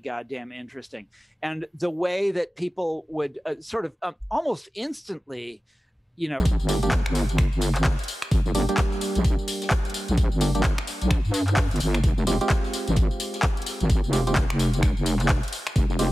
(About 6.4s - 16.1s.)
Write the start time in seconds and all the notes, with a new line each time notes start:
Already playing: A#1 G3 A#3 D4 G4
6.45 kick, closed hi-hat, tambourine
6.59 G1, tambourine
6.69 G3 A#3 D4 G4, closed hi-hat, open hi-hat, tambourine
6.83 G3 A#3 D4 G4, closed hi-hat, tambourine
6.91 G1, kick, snare, clap, closed hi-hat, tambourine
7.06 G1, finger snap, tambourine
7.15 closed hi-hat, open hi-hat, tambourine
7.29 closed hi-hat, tambourine
7.38 finger snap, kick, closed hi-hat, tambourine
7.52 G1, tambourine
7.61 closed hi-hat, open hi-hat, tambourine
7.75 clap, closed hi-hat, tambourine
7.84 kick, snare, clap, closed hi-hat, open hi-hat, tambourine
7.99 closed hi-hat, tambourine
8.04 closed hi-hat
8.08 closed hi-hat, open hi-hat, tambourine
8.22 finger snap, closed hi-hat, tambourine
8.31 G1, kick, closed hi-hat, tambourine
8.46 tambourine
8.55 G3 A#3 D4 G4, closed hi-hat, open hi-hat, tambourine
8.69 G3 A#3 D4 G4, closed hi-hat, tambourine
8.77 kick, snare, clap, closed hi-hat, tambourine
8.92 snare, tambourine
9.01 closed hi-hat, open hi-hat, tambourine
9.15 A#1, closed hi-hat, tambourine
9.24 kick, closed hi-hat, tambourine
9.39 tambourine
9.48 closed hi-hat, open hi-hat, tambourine
9.62 snare, closed hi-hat, tambourine
9.70 kick, snare, clap, closed hi-hat, tambourine
9.85 closed hi-hat, tambourine
9.90 closed hi-hat
9.94 closed hi-hat, open hi-hat, tambourine
10.08 A#1, closed hi-hat, tambourine
10.17 kick, closed hi-hat, tambourine
10.32 G1, tambourine
10.41 G3 A#3 D4 G4, closed hi-hat, open hi-hat, tambourine
10.55 G3 A#3 D4 G4, closed hi-hat, tambourine
10.64 G1, kick, snare, clap, closed hi-hat, tambourine
10.78 finger snap, tambourine
10.87 closed hi-hat, open hi-hat, tambourine
11.01 A#1, closed hi-hat, tambourine
11.11 finger snap, kick, closed hi-hat, tambourine
11.25 G2, tambourine
11.34 closed hi-hat, open hi-hat, tambourine
11.47 clap, closed hi-hat, tambourine
11.56 kick, snare, clap, closed hi-hat, open hi-hat, tambourine
11.71 G1, closed hi-hat, tambourine
11.76 closed hi-hat
11.80 G1, closed hi-hat, open hi-hat, tambourine
11.94 finger snap, closed hi-hat, tambourine
12.04 F1, kick, closed hi-hat, tambourine
12.18 tambourine
12.27 G#3 C4 F4 G4, closed hi-hat, open hi-hat, tambourine
12.41 G#3 C4 F4 G4, closed hi-hat, tambourine
12.50 kick, snare, clap, closed hi-hat, tambourine
12.64 snare, tambourine
12.73 closed hi-hat, open hi-hat, tambourine
12.87 G#1, closed hi-hat, tambourine
12.96 kick, closed hi-hat, tambourine
13.11 tambourine
13.20 closed hi-hat, open hi-hat, tambourine
13.33 snare, closed hi-hat, tambourine
13.43 kick, snare, clap, closed hi-hat, tambourine
13.57 closed hi-hat, tambourine
13.62 closed hi-hat
13.66 closed hi-hat, open hi-hat, tambourine
13.80 G#1, closed hi-hat, tambourine
13.90 kick, closed hi-hat, tambourine
14.04 F1, tambourine
14.13 G#3 C4 F4 G4, closed hi-hat, open hi-hat, tambourine
14.27 G#3 C4 F4 G4, closed hi-hat, tambourine
14.36 F1, kick, snare, clap, closed hi-hat, tambourine
14.50 F1, finger snap, tambourine
14.59 closed hi-hat, open hi-hat, tambourine
14.74 closed hi-hat, tambourine
14.83 finger snap, kick, closed hi-hat, tambourine
14.97 F1, tambourine
15.06 closed hi-hat, open hi-hat, tambourine
15.19 clap, closed hi-hat, tambourine
15.28 kick, snare, clap, closed hi-hat, open hi-hat, tambourine
15.43 closed hi-hat, tambourine
15.48 closed hi-hat
15.53 closed hi-hat, open hi-hat, tambourine
15.67 finger snap, closed hi-hat, tambourine
15.76 F1, kick, closed hi-hat, tambourine
15.90 tambourine
15.99 G#3 C4 F4 G4, closed hi-hat, open hi-hat, tambourine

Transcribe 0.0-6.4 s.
goddamn interesting. And the way that people would uh, sort of um, almost instantly, you know,